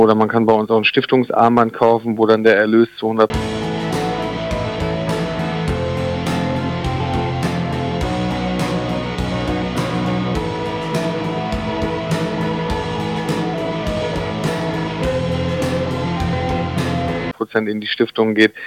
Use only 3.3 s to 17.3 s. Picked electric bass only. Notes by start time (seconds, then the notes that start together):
3.34 A1
3.64 A1
3.93 A1
4.51 A1
4.80 A1
5.10 A1
5.38 A1
5.67 F1
5.97 F1
6.27 F1
6.84 F1
7.14 F1
7.44 F1
7.72 F1
8.01 B1
8.30 B1
8.60 B1
9.18 B1
9.47 B1
9.77 B1
10.06 B1
10.35 A1
10.65 A1
10.93 A1
11.52 A1
11.82 A1
12.10 A1
12.40 A1
12.69 A1
12.99 A1
13.29 A1
13.87 A1
14.15 A1
14.46 A1
14.75 A1
15.03 F1
15.31 F1
15.61 F1
16.20 F1
16.49 F1
16.77 F1
17.07 A1